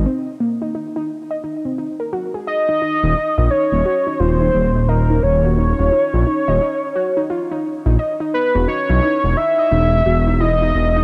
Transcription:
X:1
M:4/4
L:1/16
Q:"Swing 16ths" 1/4=87
K:Ebdor
V:1 name="Soft synth lead"
z12 z2 e2- | e4 d4 c4 B2 d2- | d12- d2 z2 | =B2 d4 =e6 _e4 |]
V:2 name="Synth pluck"
C z B, E E E z e E C E B G A e E | E z E e E z G E F E z E e E z G | E F E z E e E z G E F E z E e E | z G E =E _E z E e E z G E =E _E z E |]
V:3 name="Detuned saw bass" clef=bass
z16 | z E,,, z B,,, z E,,, z2 E,,,2 E,,,4 E,,,2- | E,,, E,,, z B,,, z E,,, z6 z B,,, z2 | z =E,,, z =B,,, z E,,, z2 E,,,2 E,,,4 E,,,2 |]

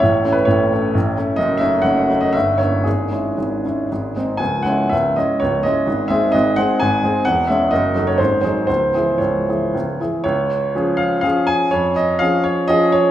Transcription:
X:1
M:3/4
L:1/16
Q:1/4=124
K:C#m
V:1 name="Grand piano"
c3 B c6 z2 | d2 e2 f3 d e2 _d2 | G8- G2 z2 | g2 f2 e2 d2 c2 d2- |
d2 e2 d2 f2 g4 | f2 e2 d3 c ^B2 B2 | ^B4 c6 z2 | [K:Db] d6 f2 f2 a2 |
d2 e2 f2 d2 e2 d2 |]
V:2 name="Grand piano" clef=bass
[A,,,A,,]2 [A,CE]2 [A,,,A,,]2 [A,CE]2 [A,,,A,,]2 [A,CE]2 | [F,,,F,,]2 [A,CD]2 [F,,,F,,]2 [A,CD]2 [=G,,,=G,,]2 [_B,_DE]2 | [G,,,G,,]2 [G,CE]2 [G,,,G,,]2 [G,CE]2 [G,,,G,,]2 [G,^B,D]2 | [C,,,C,,]2 [G,CE]2 [C,,,C,,]2 [G,CE]2 [C,,,C,,]2 [G,CE]2 |
[G,,,G,,]2 [G,^B,G]2 [G,,,G,,]2 [G,B,G]2 [G,,,G,,]2 [G,B,G]2 | [E,,,E,,]2 [G,CG]2 [F,,,F,,]2 [F,DA]2 [G,,,G,,]2 [F,DG]2 | [C,,,C,,]2 [E,EG]2 [C,,,C,,]2 [E,EG]2 [C,,,C,,]2 [E,EG]2 | [K:Db] D,,4 [F,DA]4 [F,DA]4 |
F,,4 [F,DA]4 [F,DA]4 |]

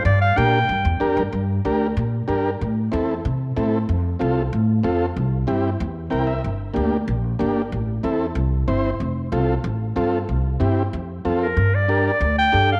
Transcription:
X:1
M:4/4
L:1/8
Q:1/4=187
K:Gdor
V:1 name="Clarinet"
d f g4 z2 | z8 | z8 | z8 |
z8 | z8 | z8 | z8 |
z6 z B- | B d2 d2 g2 f |]
V:2 name="Transistor combo organ"
z2 [DGB] z3 [DGB] z | z2 [DGB] z3 [DGB] z | z2 [CEA] z3 [CEA] z | z2 [CFA] z3 [CFA] z |
z2 [CEG] z3 [CEBg] e | z2 [B,DG] z3 [B,DG] z | z2 [CEA] z3 [CEc] z | z2 [CFA] z3 [CFA] z |
z2 [CEG] z3 [CFA] z | z2 [DGB] z3 [DGA] z |]
V:3 name="Upright bass" clef=bass
G,,2 B,,2 G,, E,, F,, G,, | G,,2 D,,2 B,,2 G,,2 | A,,2 E,,2 C,2 A,,2 | F,,2 C,,2 A,,2 F,,2 |
C,,2 G,,2 E,,2 C,,2 | G,,,2 D,,2 B,,,2 G,,,2 | A,,,2 E,,2 C,,2 G,,,2 | F,,,2 C,,2 A,,,2 G,,2 |
C,,2 G,,2 F,,2 F,,2 | G,,4 D,,2 G,,2 |]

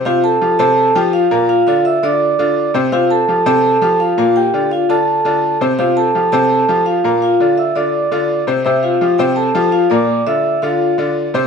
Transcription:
X:1
M:4/4
L:1/8
Q:1/4=167
K:F
V:1 name="Vibraphone"
[Ff] [Aa]2 [Aa]2 [Gg] [Ff]2 | [Ff] [Ff] [ee'] [dd']4 z | [Ff] [Aa]2 [Aa]3 [Ff] [Ff] | [Gg]2 [Ff] [Aa]4 z |
[Ff] [Aa]2 [Aa]3 [Ff]2 | [Ff]2 [ee'] [dd']4 z | [ee'] [Ff]2 [Gg] [Aa]2 [Ff] [dd']- | [dd'] [ee']2 [Ff]2 z3 |]
V:2 name="Grand piano"
[C,Cc]2 [F,FG] [C,Cc]2 [F,FG]2 [B,,B,B]- | [B,,B,B] [D,DF]2 [D,DF]2 [D,DF]2 [C,Cc] | [C,Cc]2 [F,FG] [C,Cc]2 [F,FG]2 [B,,B,B]- | [B,,B,B] [D,DF]2 [D,DF]2 [D,DF]2 [C,Cc] |
[C,Cc]2 [F,FG] [C,Cc]2 [F,FG]2 [B,,B,B]- | [B,,B,B] [D,DF]2 [D,DF]2 [D,DF]2 [C,Cc] | [C,Cc]2 [F,FG] [C,Cc]2 [F,FG]2 [B,,B,B]- | [B,,B,B] [D,DF]2 [D,DF]2 [D,DF]2 [C,Cc] |]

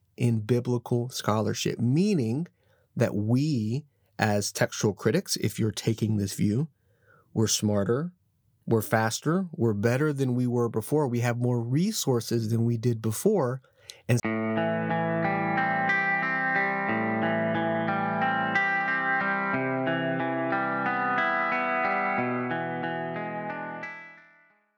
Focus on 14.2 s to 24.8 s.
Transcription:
X:1
M:4/4
L:1/8
Q:1/4=91
K:Am
V:1 name="Clean electric guitar" clef=bass
A,, E, E, G, C G C G, | A,, E, E, G, C G C G, | C, E, E, G, B, E B, G, | B,, E, E, ^G, D E D G, |]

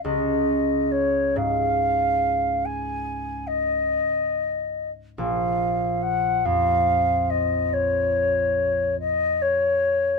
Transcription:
X:1
M:12/8
L:1/8
Q:3/8=47
K:Db
V:1 name="Flute"
e2 d f3 a2 e3 z | f2 g f2 e d3 e d2 |]
V:2 name="Harp" clef=bass
D,,3 A,,8- A,, | B,,,3 F,,8- F,, |]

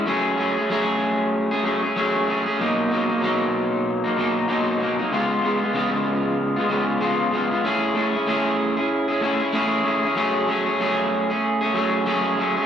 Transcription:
X:1
M:4/4
L:1/16
Q:"Swing 16ths" 1/4=95
K:F#
V:1 name="Clean electric guitar"
[F,=A,CG]2 [F,A,CG] [A,CG] [F,A,CG]4- [F,A,CG] [A,CG] [F,A,CG] [A,CG] [F,A,CG]2 [F,A,CG] [A,CG] | [B,,F,A,D]2 [B,,F,A,D] [F,A,D] [B,,F,A,D]4- [B,,F,A,D] [F,A,D] [B,,F,A,D]2 [B,,F,A,D]2 [B,,F,A,D] [F,A,D] | [C,G,B,E]2 [C,G,B,E] [G,B,E] [C,G,B,E]4- [C,G,B,E] [G,B,E] [C,G,B,E]2 [C,G,B,E]2 [C,G,B,E] [G,B,E] | [=A,C=EG]2 [A,CEG] [CEG] [A,CEG]3 [CEG]2 [CEG] [A,CEG] [CEG] [A,CEG]2 [A,CEG] [CEG] |
[F,=A,CG]2 [F,A,CG] [A,CG] [F,A,CG]3 [A,CG]2 [A,CG] [F,A,CG]2 [F,A,CG]2 [F,A,CG] [A,CG] |]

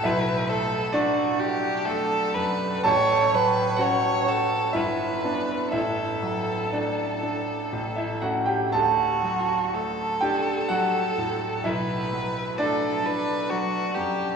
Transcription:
X:1
M:3/4
L:1/16
Q:1/4=63
K:D
V:1 name="Violin"
B2 A2 F2 G2 A2 B2 | c2 B2 c2 A2 B4 | A8- A2 z2 | F4 A8 |
B4 A2 B2 F2 G2 |]
V:2 name="Grand piano"
[Ee]4 [Dd]8 | [Aa]4 [Ff]4 [Ee]4 | [Ee]4 [Dd]4 z [Ee] [Ff] [Gg] | [Aa]6 [Gg]2 [Ff]4 |
[Ee]4 [Dd]8 |]
V:3 name="Grand piano" clef=bass
B,,,2 A,4 F2 A,2 F,,2 | A,,,2 F,2 C2 F2 G,,,2 [B,D]2 | A,,,2 F,2 A,2 D2 A,,,2 [A,C]2 | D,,2 F,2 A,2 D2 F,2 A,,2 |
B,,,2 F,2 A,2 D2 F,2 F,,2 |]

